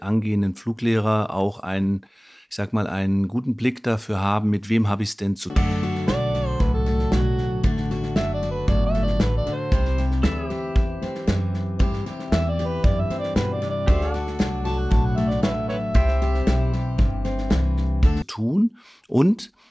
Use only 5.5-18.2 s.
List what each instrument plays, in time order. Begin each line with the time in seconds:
5.56 upright bass F#2, steel-string acoustic guitar D3 A3 D4 F#4, pedal steel guitar A4 D5 F#5, kick, snare, crash
5.69 snare
5.82 steel-string acoustic guitar F#4, snare
5.95 snare
6.08 upright bass B1, steel-string acoustic guitar F#3 D4, harmonica D5, snare, hi-hat pedal
6.34 steel-string acoustic guitar F#4, snare
6.47 harmonica C5
6.60 upright bass C2, steel-string acoustic guitar A2, harmonica B4, kick, snare
6.74 harmonica A4
6.86 steel-string acoustic guitar A3, snare
6.99 snare
7.12 upright bass B1, steel-string acoustic guitar F#3, harmonica F#4, snare, hi-hat pedal
7.38 snare
7.63 upright bass A1, steel-string acoustic guitar D3 A3 D4 F#4, kick, snare
7.77 snare
7.90 steel-string acoustic guitar F#4, snare
8.03 snare
8.16 upright bass F#1, steel-string acoustic guitar F#3 D4, harmonica E5, snare, hi-hat pedal
8.34 harmonica D5
8.42 steel-string acoustic guitar F#4, snare
8.51 harmonica B4
8.68 upright bass G1, steel-string acoustic guitar A2, harmonica D5, kick, snare
8.86 harmonica E5
8.94 steel-string acoustic guitar A3, snare
9.04 harmonica D5, snare
9.20 upright bass A1, steel-string acoustic guitar E3, harmonica B4, snare, hi-hat pedal
9.37 harmonica D5
9.46 steel-string acoustic guitar D3, muted upright bass stroke, snare
9.54 harmonica C5
9.72 upright bass C2, steel-string acoustic guitar C3 C4 E4 G4, kick, snare
9.85 snare
9.98 steel-string acoustic guitar G4, snare
10.11 snare
10.23 upright bass D2, steel-string acoustic guitar E3 E4, pedal steel guitar A4 D5 E5, snare, hi-hat pedal
10.48 pedal steel guitar G4 C5, steel-string acoustic guitar G4, snare
10.75 upright bass E2, kick, snare
11.02 steel-string acoustic guitar C4, muted upright bass stroke, snare
11.15 snare
11.27 upright bass F#2, steel-string acoustic guitar E3, snare, hi-hat pedal
11.54 snare
11.79 upright bass G2, steel-string acoustic guitar C3 C4 E4 G4, kick, snare
11.93 snare
12.06 steel-string acoustic guitar G4, muted upright bass stroke, snare
12.19 snare
12.32 upright bass E2, steel-string acoustic guitar E3 E4, harmonica E5, snare, hi-hat pedal
12.50 harmonica D5
12.59 steel-string acoustic guitar G4, snare
12.67 harmonica B4
12.84 upright bass F#2, steel-string acoustic guitar G2, harmonica D5, kick, snare
13.01 harmonica E5
13.10 steel-string acoustic guitar C4, muted upright bass stroke, snare
13.19 harmonica D5
13.23 snare
13.36 upright bass G2, steel-string acoustic guitar B2, harmonica B4, snare, hi-hat pedal
13.53 harmonica D5
13.62 steel-string acoustic guitar C3, snare
13.70 harmonica D5
13.87 upright bass D2, steel-string acoustic guitar D3 A3 D4 F#4, pedal steel guitar G4 C5 E5, kick, snare
14.01 snare
14.12 steel-string acoustic guitar F#4, pedal steel guitar A4 D5 F#5, snare
14.27 snare
14.39 upright bass C2, steel-string acoustic guitar F#3 D4, snare, hi-hat pedal
14.65 steel-string acoustic guitar F#4, harmonica A5, snare
14.79 harmonica F#5
14.91 upright bass B1, steel-string acoustic guitar A2, harmonica A5, kick, snare
15.06 harmonica F#5
15.17 steel-string acoustic guitar A3, harmonica E5, snare
15.30 harmonica D5, snare
15.43 upright bass A1, steel-string acoustic guitar F#3, harmonica B4 C#5 E5, snare, hi-hat pedal
15.69 harmonica B4 C#5 E5, snare
15.94 upright bass C2, steel-string acoustic guitar C3 C4 E4 G4, pedal steel guitar C5 E5 G5, kick, snare
16.08 snare
16.21 steel-string acoustic guitar G4, snare
16.34 snare
16.47 upright bass B1, steel-string acoustic guitar E3 E4, snare, hi-hat pedal
16.73 steel-string acoustic guitar G4, snare
16.98 upright bass G1, steel-string acoustic guitar G2, kick, snare
17.25 steel-string acoustic guitar C4, snare
17.38 snare
17.50 upright bass C2, steel-string acoustic guitar E3, snare, hi-hat pedal
17.77 snare
18.03 upright bass D2, steel-string acoustic guitar D3 A3 D4 A4, kick, snare
18.16 snare